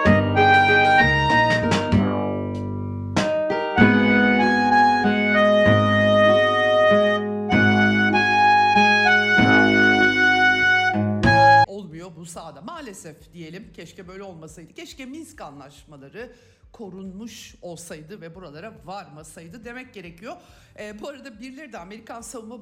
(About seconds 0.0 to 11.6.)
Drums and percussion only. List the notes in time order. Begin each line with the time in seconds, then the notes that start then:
0.06 kick, closed hi-hat
0.68 closed hi-hat
1.29 snare
1.50 snare
1.71 snare
1.92 kick, closed hi-hat
2.54 closed hi-hat
3.16 snare, closed hi-hat
11.23 kick, closed hi-hat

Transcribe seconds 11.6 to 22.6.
olmuyor bu sahada. Maalesef diyelim keşke böyle olmasaydı. Keşke Minsk anlaşmaları korunmuş olsaydı ve buralara varmasaydı demek gerekiyor. E, bu arada birileri de Amerikan Savunma